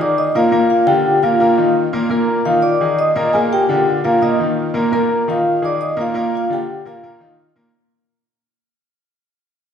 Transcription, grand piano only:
0.00 0.28 D#3 medium
0.00 0.29 D#4 medium
0.00 0.28 G#4 medium
0.35 0.49 A#2 medium
0.35 0.49 A#3 medium
0.35 0.50 A#4 medium
0.52 0.81 A#2 medium
0.52 0.81 A#3 medium
0.52 0.81 A#4 loud
0.87 1.16 D3 medium
0.87 1.16 D4 medium
0.87 1.17 F4 medium
1.23 1.37 A#2 medium
1.23 1.37 A#3 medium
1.23 1.37 A#4 medium
1.40 1.54 A#2 medium
1.40 1.55 A#3 medium
1.40 1.55 A#4 medium
1.58 1.86 D#3 medium
1.58 1.86 D#4 medium
1.58 1.87 F4 medium
1.93 2.07 A#2 loud
1.93 2.07 A#3 medium
1.93 2.08 A#4 medium
2.09 2.39 A#2 medium
2.09 2.39 A#3 medium
2.09 2.39 A#4 medium
2.46 2.74 D#3 medium
2.46 2.74 D#4 medium
2.46 2.75 F4 medium
2.81 3.10 D#3 medium
2.81 3.10 D#4 medium
2.81 3.10 G#4 medium
3.16 3.30 A#2 medium
3.16 3.30 A#3 loud
3.16 3.31 A#4 loud
3.35 3.63 A#2 medium
3.35 3.63 A#3 loud
3.35 3.63 A#4 medium
3.69 3.98 D3 medium
3.69 3.98 D4 medium
3.69 3.98 F4 medium
4.04 4.19 A#2 medium
4.04 4.19 A#3 medium
4.04 4.19 A#4 medium
4.22 4.36 A#2 medium
4.22 4.36 A#3 medium
4.22 4.37 A#4 medium
4.39 4.68 D#3 medium
4.39 4.68 D#4 medium
4.39 4.69 F4 medium
4.74 4.89 A#2 medium
4.74 4.89 A#3 loud
4.74 4.89 A#4 medium
4.92 5.21 A#2 medium
4.92 5.21 A#3 medium
4.92 5.21 A#4 medium
5.28 5.56 D#3 medium
5.28 5.57 D#4 medium
5.28 5.57 F4 medium
5.62 5.91 D#3 medium
5.62 5.91 D#4 medium
5.62 5.91 G#4 medium
5.97 6.12 A#2 medium
5.97 6.11 A#3 medium
5.97 6.12 A#4 medium
6.14 6.43 A#2 loud
6.14 6.44 A#3 loud
6.14 6.44 A#4 loud
6.50 6.79 D3 medium
6.50 6.79 D4 medium
6.50 6.79 F4 medium
6.85 7.00 A#2 medium
6.85 7.00 A#3 medium
6.85 7.00 A#4 medium
7.03 7.18 A#2 medium
7.03 7.18 A#3 medium
7.03 7.18 A#4 medium
7.20 7.49 D#3 medium
7.20 7.50 D#4 medium
7.20 7.50 F4 medium
7.56 7.70 A#2 loud
7.56 7.71 A#3 medium
7.56 7.71 A#4 medium

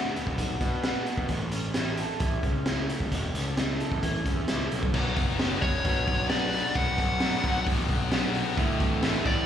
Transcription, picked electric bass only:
0.00 0.14 D2 medium
0.27 0.36 B1 medium
0.38 0.56 B1 medium
0.61 1.06 B2 medium
1.17 1.27 B2 medium
1.29 2.01 A1 medium
2.20 2.38 A1 medium
2.43 2.88 C#2 medium
3.00 3.09 G1 medium
3.11 3.30 E1 medium
3.34 3.79 C#2 medium
3.91 4.00 A1 medium
4.03 4.21 A1 medium
4.26 4.46 E2 medium
4.49 4.69 C#2 medium
4.71 4.92 B1 medium
4.94 5.12 B1 medium
5.16 5.53 F#1 medium
5.62 5.80 F#1 medium
5.85 6.03 B2 medium
6.08 6.61 B1 medium
6.75 6.94 B1 medium
6.98 7.34 B1 medium
7.44 7.62 B1 medium
7.67 7.85 A1 medium
7.89 8.43 B1 medium
8.57 8.75 D2 medium
8.80 9.16 A1 medium
9.25 9.43 A1 medium

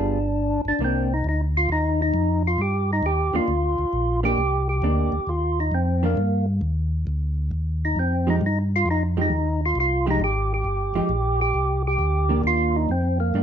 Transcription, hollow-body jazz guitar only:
0.00 0.17 G3 medium
0.00 0.17 B3 soft
0.00 0.18 F4 medium
0.00 0.18 G#4 medium
0.80 1.07 D#3 soft
0.80 1.07 A#3 medium
0.80 1.08 D4 medium
3.34 3.47 D#3 medium
3.34 3.48 A#3 medium
3.34 3.48 D4 medium
4.23 4.37 D#3 medium
4.23 4.37 A#3 medium
4.23 4.37 D4 medium
4.83 5.10 D#3 soft
4.83 5.11 A#3 medium
4.83 5.11 D4 medium
6.03 6.16 D#3 medium
6.03 6.17 A#3 medium
6.03 6.17 D4 medium
8.27 8.40 F3 medium
8.27 8.41 G#3 medium
8.27 8.41 D#4 medium
8.27 8.41 G4 soft
9.17 9.30 F3 medium
9.17 9.30 G#3 medium
9.17 9.30 D#4 medium
9.17 9.30 G4 medium
10.06 10.19 F3 medium
10.06 10.20 G#3 medium
10.06 10.20 D#4 medium
10.06 10.20 G4 medium
10.95 11.09 F3 medium
10.95 11.09 G#3 medium
10.95 11.09 D#4 medium
10.95 11.09 G4 medium
12.29 12.86 D#3 medium
12.29 12.87 A#3 medium
12.29 12.87 D4 medium
13.35 13.43 D#3 soft
13.35 13.43 A#3 medium
13.35 13.43 D4 medium

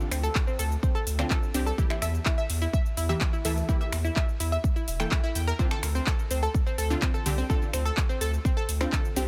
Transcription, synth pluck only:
0.00 1.16 D3 medium
0.00 1.16 C4 medium
0.00 1.16 D4 medium
0.00 1.16 F4 loud
1.19 1.52 D3 medium
1.19 1.52 C4 medium
1.19 1.52 D4 medium
1.19 1.52 F4 loud
1.54 1.75 C4 medium
1.54 1.75 D4 medium
1.54 1.75 G4 loud
1.78 3.06 E3 medium
1.78 3.06 A#3 medium
1.78 3.06 E4 medium
1.78 3.06 G4 loud
3.09 3.42 E3 medium
3.09 3.42 A#3 medium
3.09 3.42 E4 medium
3.09 3.42 G4 loud
3.45 3.66 E3 medium
3.45 3.66 A#3 medium
3.45 3.66 E4 medium
3.45 3.66 A4 loud
3.69 4.97 E3 medium
3.69 4.97 A#3 medium
3.69 4.97 E4 medium
3.69 4.97 G4 loud
5.00 5.56 E3 medium
5.00 5.56 A#3 medium
5.00 5.56 E4 medium
5.00 5.56 A4 medium
5.59 6.87 D3 medium
5.59 6.87 C4 medium
5.59 6.87 D4 medium
5.59 6.87 F4 loud
6.90 7.23 D3 medium
6.90 7.23 C4 medium
6.90 7.23 D4 medium
6.90 7.23 F4 loud
7.26 7.47 D3 loud
7.26 7.47 C4 medium
7.26 7.47 D4 medium
7.26 7.47 G4 loud
7.50 8.78 D3 medium
7.50 8.78 C4 medium
7.50 8.78 D4 medium
7.50 8.78 F4 loud
8.81 9.14 D3 medium
8.81 9.14 C4 medium
8.81 9.14 D4 medium
8.81 9.14 F4 loud
9.16 9.28 C4 loud
9.16 9.28 D4 medium
9.16 9.28 G4 loud

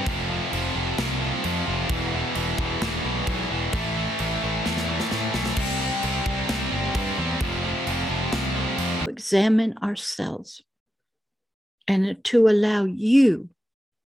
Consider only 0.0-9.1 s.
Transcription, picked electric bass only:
0.06 0.39 F1 loud
0.52 0.69 F1 medium
0.75 0.92 F1 medium
0.98 1.30 C2 loud
1.45 1.61 F2 medium
1.68 1.84 F1 loud
1.90 2.22 E1 loud
2.36 2.52 E1 medium
2.58 2.75 E1 medium
2.82 2.98 E1 loud
3.04 3.20 B1 medium
3.27 3.43 B1 medium
3.51 3.67 E1 medium
3.73 4.05 A1 loud
4.20 4.36 A1 loud
4.43 4.59 A1 medium
4.66 4.98 E2 medium
5.12 5.28 A2 medium
5.34 5.50 B1 medium
5.57 5.89 C2 medium
6.04 6.19 C2 medium
6.26 6.42 C2 medium
6.50 6.65 C2 medium
6.72 6.88 G1 medium
6.95 7.11 G2 medium
7.18 7.34 E2 loud
7.41 7.72 F1 loud
7.87 8.03 F1 medium
8.09 8.25 F1 medium
8.33 8.64 C2 medium
8.78 8.94 F2 medium
9.01 9.06 D#2 medium

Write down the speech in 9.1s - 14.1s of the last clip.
examine ourselves and to allow you